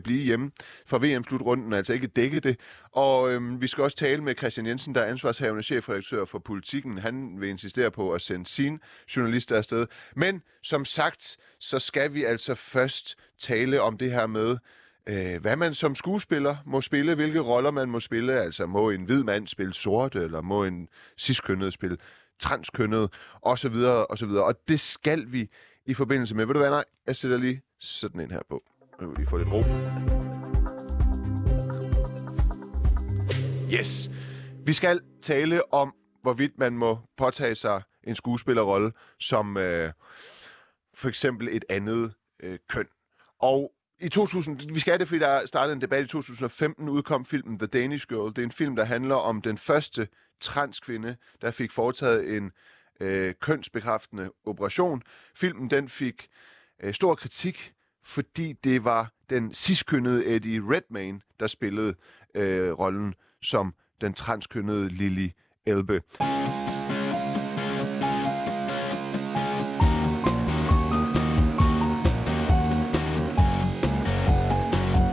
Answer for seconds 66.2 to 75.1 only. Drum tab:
HH |--------|--------|xxxxxxxx|xxxxxxxx|
TB |--------|--------|--x---x-|--x---x-|
SD |--------|--------|--o---o-|--o---o-|
BD |--------|--------|o---o--o|o-o-o---|

HH |xxxxxxxx|
TB |--x---x-|
SD |--o---o-|
BD |o---o--o|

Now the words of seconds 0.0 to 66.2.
blive hjemme fra VM-slutrunden, altså ikke dække det. Og øh, vi skal også tale med Christian Jensen, der er ansvarshavende chefredaktør for Politiken. Han vil insistere på at sende sine journalister afsted. Men som sagt, så skal vi altså først tale om det her med, øh, hvad man som skuespiller må spille, hvilke roller man må spille. Altså må en hvid mand spille sort, eller må en ciskønnet spille transkønnet, osv. osv. Og det skal vi i forbindelse med. Ved du hvad, nej, jeg sætter lige sådan en her på. Nu vil lige få lidt ro. Yes. Vi skal tale om, hvorvidt man må påtage sig en skuespillerrolle som øh, for eksempel et andet øh, køn. Og i 2000, vi skal det, fordi der startede en debat i 2015, udkom filmen The Danish Girl. Det er en film, der handler om den første transkvinde, der fik foretaget en øh, kønsbekræftende operation. Filmen den fik øh, stor kritik, fordi det var den sidstkønnede Eddie Redmayne, der spillede øh, rollen som den transkønnede Lily Elbe.